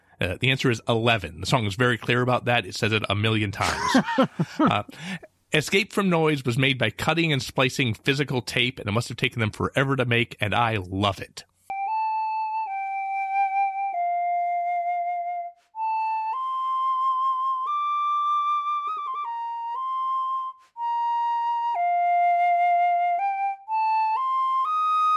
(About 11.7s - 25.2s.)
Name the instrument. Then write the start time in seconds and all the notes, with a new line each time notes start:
flute
Already playing: G5
11.88 A5
12.67 G5
13.94 F5
15.76 A5
16.33 C6
17.67 D6
18.88 D#6
18.98 D6
19.07 C6
19.15 D6
19.25 A#5
19.76 C6
20.77 A#5
21.75 F5
23.19 G5
23.69 A5
24.17 C6
24.65 D#6